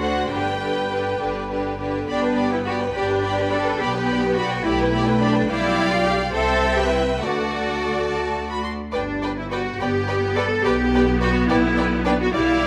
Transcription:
0.00 0.20 D2 soft
0.00 0.29 D3 soft
0.00 0.29 D4 soft
0.00 0.29 F#4 medium
0.00 0.30 F#4 soft
0.00 0.30 C5 soft
0.00 0.31 F#5 medium
0.30 1.09 G1 soft
0.30 0.59 D3 soft
0.30 0.59 D4 soft
0.30 0.59 G4 soft
0.30 0.58 B4 soft
0.30 1.64 B4 soft
0.30 1.18 G5 medium
0.60 0.88 D3 soft
0.60 0.88 D4 soft
0.60 0.88 G4 soft
0.60 0.88 B4 soft
0.89 1.18 D3 soft
0.89 1.18 D4 soft
0.89 1.18 G4 soft
0.89 1.18 B4 soft
1.19 1.98 G1 soft
1.19 1.48 D3 soft
1.19 1.48 D4 soft
1.19 1.49 G4 soft
1.19 1.49 B4 soft
1.49 1.77 D3 soft
1.49 1.77 D4 soft
1.49 1.78 G4 soft
1.49 1.78 B4 soft
1.78 2.07 D3 soft
1.78 2.07 D4 soft
1.78 2.07 G4 soft
1.78 2.08 B4 soft
2.08 2.85 G1 medium
2.08 2.90 B3 medium
2.08 2.49 D4 medium
2.08 2.22 G4 soft
2.08 2.22 D5 soft
2.08 2.21 B5 soft
2.21 2.38 B4 soft
2.21 2.37 G5 soft
2.35 2.51 G4 soft
2.35 2.52 D5 soft
2.35 2.51 B5 soft
2.49 2.57 E4 medium
2.49 2.66 B4 soft
2.49 2.65 G5 soft
2.64 2.74 F#4 medium
2.64 2.80 G4 soft
2.64 2.80 D5 soft
2.64 2.78 B5 soft
2.80 2.95 B4 soft
2.80 2.94 G5 soft
2.94 3.70 G1 medium
2.94 3.79 D4 medium
2.94 3.51 G4 medium
2.94 3.10 G4 soft
2.94 3.09 D5 soft
2.94 3.09 B5 soft
3.08 3.24 B4 soft
3.08 3.23 G5 soft
3.22 3.37 G4 soft
3.22 3.37 D5 soft
3.22 3.36 B5 soft
3.35 3.53 B4 soft
3.35 3.51 G5 soft
3.50 3.66 G4 soft
3.50 3.80 A4 medium
3.50 3.66 D5 soft
3.50 3.65 B5 soft
3.65 3.80 B4 soft
3.65 3.80 G5 soft
3.79 4.55 B1 medium
3.79 4.65 B3 medium
3.79 4.37 G4 medium
3.79 3.94 G4 soft
3.79 3.94 D5 soft
3.79 3.93 B5 soft
3.92 4.09 B4 soft
3.92 4.08 G5 soft
4.07 4.23 G4 soft
4.07 4.23 D5 soft
4.07 4.22 B5 soft
4.21 4.37 B4 soft
4.21 4.36 G5 soft
4.35 4.65 F#4 medium
4.35 4.50 G4 soft
4.35 4.50 D5 soft
4.35 4.49 B5 soft
4.51 4.66 B4 soft
4.51 4.65 G5 soft
4.64 5.39 B1 medium
4.64 5.48 A3 medium
4.64 5.21 E4 medium
4.64 4.79 G4 soft
4.64 4.79 D5 medium
4.64 4.79 B5 medium
4.80 4.94 B4 soft
4.80 4.93 G5 medium
4.92 5.07 G4 soft
4.92 5.07 D5 soft
4.92 5.05 B5 soft
5.06 5.22 B4 soft
5.06 5.20 G5 soft
5.20 5.48 D4 medium
5.20 5.35 G4 medium
5.20 5.36 D5 medium
5.20 5.35 B5 soft
5.34 5.49 B4 medium
5.34 5.48 G5 medium
5.49 6.30 B1 medium
5.49 6.34 G3 medium
5.49 5.90 E4 medium
5.49 6.30 D5 medium
5.49 6.30 F5 medium
5.49 6.30 G5 medium
5.92 6.06 F4 medium
6.05 6.13 G4 medium
6.33 7.18 C2 medium
6.33 7.18 C4 medium
6.33 6.75 A4 medium
6.33 6.76 C5 medium
6.33 7.18 E5 medium
6.33 7.18 G5 medium
6.77 6.91 G4 medium
6.77 7.19 B4 medium
6.91 6.99 E4 medium
7.20 8.74 D2 medium
7.20 8.48 A3 medium
7.20 8.62 F#4 medium
7.20 8.74 A4 soft
7.20 8.74 D5 medium
7.20 8.01 F#5 medium
8.07 8.47 A5 soft
8.51 8.65 B5 soft
8.64 8.72 C6 soft
8.92 9.70 G1 medium
8.92 9.34 D4 medium
8.92 9.01 B4 soft
8.92 9.00 D5 soft
8.92 9.02 G5 soft
9.22 9.31 B4 soft
9.22 9.30 D5 soft
9.22 9.31 G5 soft
9.38 9.51 E4 medium
9.51 9.79 F#4 medium
9.51 9.59 B4 soft
9.51 9.60 D5 soft
9.51 9.60 G5 soft
9.79 10.55 G1 medium
9.79 10.61 B3 medium
9.79 10.36 G4 medium
9.79 9.88 B4 soft
9.79 9.89 D5 soft
9.79 9.89 G5 soft
10.08 10.16 B4 soft
10.08 10.16 D5 soft
10.08 10.17 G5 soft
10.36 10.65 A4 medium
10.36 10.44 B4 medium
10.36 10.45 D5 medium
10.36 10.45 G5 soft
10.65 11.39 B1 medium
10.65 12.31 B3 medium
10.65 11.21 G4 medium
10.65 10.73 B4 medium
10.65 10.73 D5 medium
10.65 10.73 G5 medium
10.94 11.02 B4 medium
10.94 11.02 D5 medium
10.94 11.03 G5 medium
11.20 11.48 F#4 medium
11.20 11.29 B4 soft
11.20 11.29 D5 medium
11.20 11.30 G5 medium
11.49 12.24 B1 medium
11.49 12.04 E4 medium
11.49 11.58 B4 medium
11.49 11.58 D5 medium
11.49 11.57 G5 medium
11.77 11.86 B4 medium
11.77 11.85 D5 medium
11.77 11.85 G5 medium
12.05 12.11 D4 medium
12.05 12.13 B4 medium
12.05 12.13 D5 medium
12.05 12.14 G5 medium
12.21 12.34 F#4 medium
12.33 12.66 B1 medium
12.33 12.66 G3 medium
12.33 12.66 E4 medium
12.33 12.66 D5 medium
12.33 12.66 F5 medium

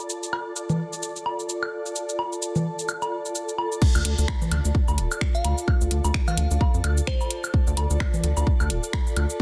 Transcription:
0.00 9.41 F4 medium
0.00 9.41 A4 medium
0.00 3.83 D5 medium
0.00 9.41 D5 medium
0.00 9.41 A5 medium
0.10 cabasa medium
0.23 cabasa soft
0.33 high woodblock medium
0.33 low woodblock soft
0.56 cabasa medium
0.70 low conga medium
0.70 cabasa soft
0.93 cabasa soft
1.03 cabasa medium
1.16 cabasa soft
1.26 low woodblock soft
1.39 cabasa soft
1.49 cabasa medium
1.63 high woodblock medium
1.86 cabasa soft
1.96 cabasa medium
2.09 cabasa soft
2.19 low woodblock soft
2.32 cabasa soft
2.42 cabasa medium
2.56 low conga medium
2.56 cabasa soft
2.79 cabasa soft
2.89 cabasa medium
2.89 high woodblock medium
3.02 cabasa soft
3.02 low woodblock medium
3.25 cabasa soft
3.35 cabasa medium
3.49 cabasa soft
3.58 low woodblock medium
3.72 cabasa soft
3.82 kick loud
3.82 crash loud
3.95 4.02 D2 loud
3.95 cabasa soft
3.95 high woodblock medium
4.05 4.14 D2 medium
4.05 closed hi-hat medium
4.18 4.25 D2 medium
4.18 cabasa medium
4.28 finger snap medium
4.28 kick loud
4.28 low woodblock soft
4.42 low conga medium
4.42 cabasa soft
4.51 4.61 D2 medium
4.51 closed hi-hat medium
4.51 high woodblock medium
4.65 4.72 D2 medium
4.65 cabasa medium
4.75 kick loud
4.88 5.00 D2 loud
4.88 cabasa soft
4.88 low woodblock soft
4.98 5.07 D1 loud
4.98 closed hi-hat medium
5.11 cabasa medium
5.11 high woodblock medium
5.21 finger snap loud
5.21 kick loud
5.35 5.99 F5 medium
5.35 cabasa soft
5.45 5.54 D2 medium
5.45 closed hi-hat medium
5.45 low woodblock soft
5.58 cabasa medium
5.68 kick loud
5.68 high woodblock medium
5.81 5.88 D2 loud
5.81 cabasa soft
5.91 6.00 D2 loud
5.91 closed hi-hat loud
6.04 6.11 D2 medium
6.04 cabasa medium
6.04 low woodblock soft
6.14 finger snap loud
6.14 kick loud
6.28 6.92 F5 loud
6.28 low conga medium
6.28 cabasa soft
6.28 high woodblock medium
6.37 6.47 D2 medium
6.37 closed hi-hat medium
6.51 6.58 D2 medium
6.51 cabasa soft
6.61 kick loud
6.61 low woodblock soft
6.74 6.81 F2 medium
6.74 cabasa soft
6.84 7.01 D2 loud
6.84 closed hi-hat medium
6.84 high woodblock medium
6.97 cabasa medium
7.07 7.54 C5 loud
7.07 finger snap loud
7.07 kick loud
7.21 cabasa soft
7.21 low woodblock soft
7.31 closed hi-hat medium
7.44 cabasa medium
7.44 high woodblock medium
7.54 kick loud
7.67 7.74 D2 loud
7.67 cabasa soft
7.77 7.86 D2 medium
7.77 closed hi-hat loud
7.77 low woodblock soft
7.90 7.97 D2 medium
7.90 cabasa medium
8.00 finger snap medium
8.00 kick loud
8.00 high woodblock medium
8.14 low conga medium
8.14 cabasa soft
8.24 8.33 D2 medium
8.24 closed hi-hat loud
8.37 8.44 D2 medium
8.37 cabasa soft
8.37 low woodblock soft
8.47 kick loud
8.60 8.72 D2 loud
8.60 cabasa soft
8.60 high woodblock medium
8.70 8.79 D1 medium
8.70 closed hi-hat loud
8.83 cabasa medium
8.93 finger snap medium
8.93 kick loud
8.93 low woodblock soft
9.07 cabasa soft
9.16 9.26 D2 medium
9.16 closed hi-hat medium
9.16 high woodblock medium
9.30 cabasa medium

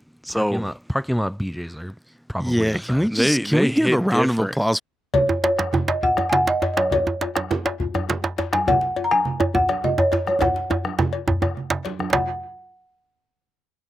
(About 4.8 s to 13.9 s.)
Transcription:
5.14 5.42 C#5 medium
5.14 bombo low medium
5.14 cowbell medium
5.14 low conga medium
5.14 djembe bass medium
5.29 djembe slap soft
5.29 djembe tone medium
5.44 5.71 C#5 medium
5.44 cowbell soft
5.44 djembe slap medium
5.44 high conga soft
5.44 djembe tone medium
5.59 bombo rim medium
5.59 djembe slap medium
5.59 djembe slap soft
5.59 high conga medium
5.73 djembe slap medium
5.73 high conga soft
5.73 djembe tone medium
5.73 low conga medium
5.88 6.02 D#5 medium
5.88 cowbell soft
5.88 djembe slap medium
5.88 djembe tone soft
6.03 6.27 F#5 medium
6.03 bombo low medium
6.03 high conga soft
6.03 djembe bass medium
6.17 bombo rim medium
6.17 cowbell soft
6.17 djembe slap soft
6.17 high conga medium
6.17 djembe tone medium
6.29 6.48 F#5 medium
6.29 6.33 G#5 medium
6.29 djembe slap medium
6.29 djembe tone medium
6.29 low conga medium
6.47 6.72 D#5 medium
6.47 djembe slap medium
6.62 bombo rim soft
6.62 cowbell medium
6.62 djembe slap medium
6.62 djembe tone medium
6.74 6.91 C#5 medium
6.74 6.77 D#5 medium
6.74 bombo rim medium
6.74 djembe slap medium
6.74 high conga soft
6.74 djembe tone soft
6.91 7.47 C#5 medium
6.91 bombo low medium
6.91 cowbell medium
6.91 low conga medium
6.91 djembe bass medium
7.07 djembe tone medium
7.21 cowbell soft
7.21 djembe slap medium
7.21 djembe tone medium
7.21 high conga soft
7.36 bombo rim medium
7.36 djembe slap soft
7.36 djembe slap medium
7.36 high conga soft
7.51 djembe slap medium
7.51 djembe tone medium
7.51 high conga soft
7.51 low conga medium
7.65 cowbell soft
7.65 djembe slap medium
7.65 djembe tone medium
7.80 bombo low medium
7.80 high conga soft
7.80 djembe bass medium
7.94 bombo rim medium
7.94 cowbell soft
7.94 djembe slap soft
7.94 high conga soft
7.94 djembe tone medium
8.09 djembe slap medium
8.09 djembe tone medium
8.09 low conga medium
8.24 djembe slap medium
8.38 bombo rim soft
8.38 cowbell soft
8.38 djembe slap medium
8.38 djembe tone medium
8.53 8.68 G#5 medium
8.53 bombo rim medium
8.53 djembe slap medium
8.53 djembe tone medium
8.53 high conga medium
8.67 8.95 F#5 medium
8.67 bombo low loud
8.67 cowbell medium
8.67 djembe bass medium
8.67 low conga medium
8.81 djembe slap medium
8.96 cowbell soft
8.96 djembe tone medium
8.96 high conga soft
9.04 9.11 A#5 medium
9.11 9.56 G#5 loud
9.11 bombo rim medium
9.11 djembe slap soft
9.11 high conga soft
9.25 high conga soft
9.25 low conga medium
9.40 cowbell soft
9.40 djembe tone medium
9.40 djembe tone loud
9.54 9.85 F#5 medium
9.54 bombo low medium
9.54 djembe tone medium
9.54 high conga soft
9.54 djembe bass medium
9.69 bombo rim medium
9.69 cowbell soft
9.69 djembe slap medium
9.69 high conga soft
9.84 9.99 D#5 medium
9.84 djembe tone medium
9.84 low conga medium
9.98 10.27 C#5 medium
9.98 djembe tone medium
10.12 bombo rim soft
10.12 cowbell soft
10.12 djembe slap medium
10.12 djembe tone medium
10.27 10.43 C#5 medium
10.27 bombo rim medium
10.27 djembe tone medium
10.27 high conga medium
10.41 10.95 F#5 medium
10.41 bombo low loud
10.41 cowbell medium
10.41 djembe tone medium
10.41 high conga soft
10.41 djembe bass medium
10.41 low conga medium
10.56 djembe slap medium
10.56 high conga soft
10.70 cowbell soft
10.70 djembe slap soft
10.70 djembe tone medium
10.85 bombo rim medium
10.85 high conga medium
10.99 bombo rim soft
10.99 djembe slap medium
10.99 djembe tone loud
10.99 low conga medium
11.13 cowbell soft
11.13 djembe tone medium
11.28 bombo low medium
11.28 djembe slap soft
11.28 djembe tone loud
11.28 djembe bass medium
11.42 bombo rim medium
11.42 cowbell soft
11.42 djembe slap soft
11.42 djembe tone medium
11.42 low conga soft
11.57 low conga soft
11.70 djembe slap loud
11.70 low conga soft
11.85 cowbell soft
11.85 djembe slap medium
11.85 high conga medium
11.99 bombo rim medium
11.99 high conga medium
11.99 djembe tone medium
12.13 12.26 F#5 medium
12.13 bombo low medium
12.13 cowbell medium
12.13 djembe slap medium
12.13 low conga medium
12.13 djembe bass medium

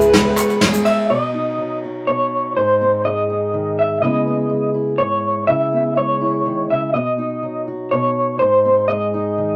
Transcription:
0.00 0.40 C#2 loud
0.00 1.11 C#2 medium
0.00 0.12 C#3 medium
0.00 1.12 C#3 medium
0.00 0.11 G#3 medium
0.00 1.06 G#3 medium
0.00 0.12 B3 medium
0.00 1.06 C#4 medium
0.00 0.13 E4 medium
0.00 1.06 E4 medium
0.00 0.13 G#4 medium
0.00 0.58 B4 medium
0.00 1.07 B4 medium
0.00 1.07 C#5 medium
0.00 0.62 E5 medium
0.00 0.85 B5 medium
0.00 0.36 E6 medium
0.00 shaker medium
0.12 0.59 G#3 medium
0.12 0.60 B3 medium
0.12 0.61 E4 medium
0.12 0.61 G#4 medium
0.12 snare medium
0.12 ride medium
0.36 1.09 C#6 medium
0.36 clap loud
0.36 shaker medium
0.50 clap soft
0.50 shaker soft
0.60 1.09 G#3 medium
0.60 1.10 B3 medium
0.60 1.10 E4 medium
0.60 1.11 G#4 medium
0.60 snare medium
0.60 ride medium
0.74 clap soft
0.74 shaker medium
0.85 1.10 E5 medium
0.85 1.10 E6 medium
0.85 ride medium
1.10 2.06 B2 soft
1.10 1.83 F#4 soft
1.10 1.79 D#5 medium
1.34 2.53 D#4 soft
1.58 2.55 F#3 soft
1.84 2.53 F#4 soft
2.07 2.53 B2 soft
2.07 2.56 C#5 medium
2.56 4.02 G#2 soft
2.56 3.28 D#4 soft
2.56 3.05 C5 medium
2.81 3.99 C4 soft
3.04 4.02 G#3 soft
3.04 3.74 D#5 medium
3.30 4.02 D#4 soft
3.53 3.99 D#3 soft
3.79 4.01 E5 medium
4.02 4.99 C#3 soft
4.02 4.49 G#3 soft
4.02 4.27 B3 soft
4.02 4.74 E4 soft
4.02 5.50 B4 soft
4.02 4.71 D#5 medium
4.27 5.72 B3 soft
4.49 5.95 G#3 soft
4.74 5.45 E4 soft
4.98 5.47 G#2 soft
4.98 5.47 C#5 medium
5.47 6.45 C#3 soft
5.47 6.20 E4 soft
5.47 5.93 E5 medium
5.72 7.18 B3 soft
5.96 6.97 G#3 soft
5.96 6.70 C#5 medium
6.21 6.91 E4 soft
6.46 6.70 D#3 soft
6.70 6.94 C#3 soft
6.70 6.93 E5 medium
6.94 7.91 B2 soft
6.94 7.66 F#4 soft
6.94 7.63 D#5 medium
7.18 8.37 D#4 soft
7.42 8.40 F#3 soft
7.68 8.37 F#4 soft
7.91 8.37 B2 soft
7.91 8.36 C#5 medium
8.39 9.55 G#2 soft
8.39 9.13 D#4 soft
8.39 8.85 C5 medium
8.65 9.55 C4 soft
8.88 9.55 G#3 soft
8.88 9.55 D#5 medium
9.14 9.55 D#4 soft
9.38 9.55 D#3 soft

